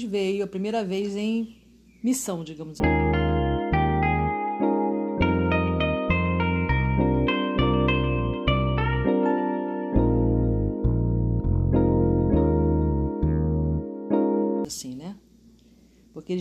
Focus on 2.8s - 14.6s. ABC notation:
X:1
M:4/4
L:1/16
Q:"Swing 16ths" 1/4=101
K:Ebmix
V:1 name="Clean electric guitar"
A2 F4 G2 A6 z2 | B2 e2 e2 c2 B2 B4 c2 | =d2 c4 d2 B6 z2 | z16 |
z16 |]
V:2 name="Synth keys"
[A,DEFB]12 [A,DEFB]4 | [G,CEFB]12 [G,C=DFB]4 | [G,C=DFB]8- [G,CDFB]2 [G,CDFB] [G,CDF=a]4- [G,CDFa] | [A,CEFB]12 [A,CEFB]4 |
[A,DEFB]12 [A,DEFB]4 |]
V:3 name="Fretless electric bass" clef=bass
E,,4 D,,2 E,,4 z6 | F,,4 E,,2 F,,4 C,,4 z2 | C,,4 B,,,2 C,,4 z6 | B,,,4 A,,,2 B,,,4 F,,,6 |
E,,4 D,,2 E,,4 z6 |]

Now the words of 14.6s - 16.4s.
assim, né? Porque ele